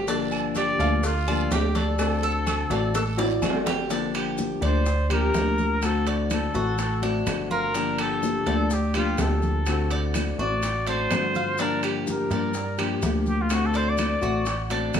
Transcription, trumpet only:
0.57 D5
1.05 F4
1.53 G4
1.76 A4
4.64 C5
5.13 A#4
5.85 A4
6.08 F#4
6.33 A4
7.51 A#4
8.00 A4
8.73 G4
8.96 F4
9.21 A4
10.40 D5
10.89 C5
11.62 A#4
11.84 G4
12.10 A#4
13.29 G4
13.41 F4
13.53 F#4
13.66 A4
13.77 C5
13.89 D5

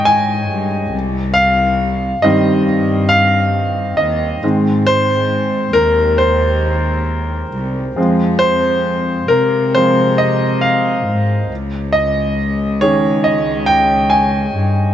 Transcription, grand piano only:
Already playing: D#3 G#3 C#4 C#5 D#5 G5
0.05 G#5
1.34 F5
2.22 D#3 G3 C4 D#5
3.09 F5
3.97 D#5
4.43 D#3 G#3 C4
4.87 C5
5.73 A#4
6.18 C5
7.96 F3 G#3 C4
8.39 C5
9.28 A#4
9.75 F3 G#3 C4 C5
10.18 D#5
10.61 F5
11.93 D#5
12.81 D#3 C#4 G#4 C#5
13.24 D#5
13.66 G5
14.10 G#5

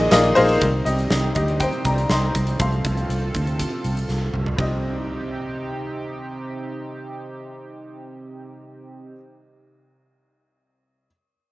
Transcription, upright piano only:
Already playing: A#2 A#3 D#4 F4 G#4 D#5
0.10 A#3 D#4 F4 G#4 D5 D#5
0.35 A#3 D#4 F4 G#4 C5
0.62 D#3 G3 C4
0.85 G4 D#5
1.35 G4 D#5
1.60 C5 G5
1.85 D5 A#5
2.09 D#5 C6
2.59 F3 A3 C4 F5 C6
4.57 C2 C4 D#4 G4 D#5

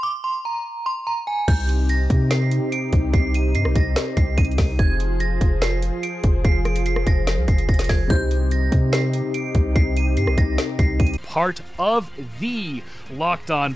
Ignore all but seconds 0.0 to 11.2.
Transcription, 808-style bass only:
1.48 C2
2.10 C3
2.93 C2
3.14 C2
3.55 G2
3.65 C2
3.76 C2
4.17 C2
4.38 C2
4.58 C2
4.79 F1
5.41 F1
6.24 F1
6.45 F1
7.07 F1
7.38 C2
7.48 F1
7.69 F1
7.89 F1
8.10 C2
8.72 C3
9.55 C2
9.76 C2
10.17 G2
10.27 C2
10.38 C2
10.79 C2
11.00 C2

